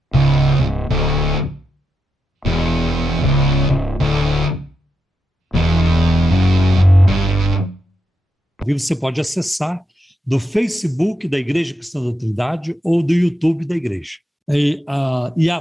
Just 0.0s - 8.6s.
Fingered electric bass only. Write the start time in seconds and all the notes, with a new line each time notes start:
0.13 C#1
0.58 C#1
0.90 D1
2.45 E1
3.22 C#1
3.69 C#1
4.00 D1
5.53 E1
6.31 F#1
6.76 F#1
7.09 G1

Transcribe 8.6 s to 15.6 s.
vivo você pode acessar do Facebook da Igreja Cristã da Trindade ou do YouTube da igreja. E, e à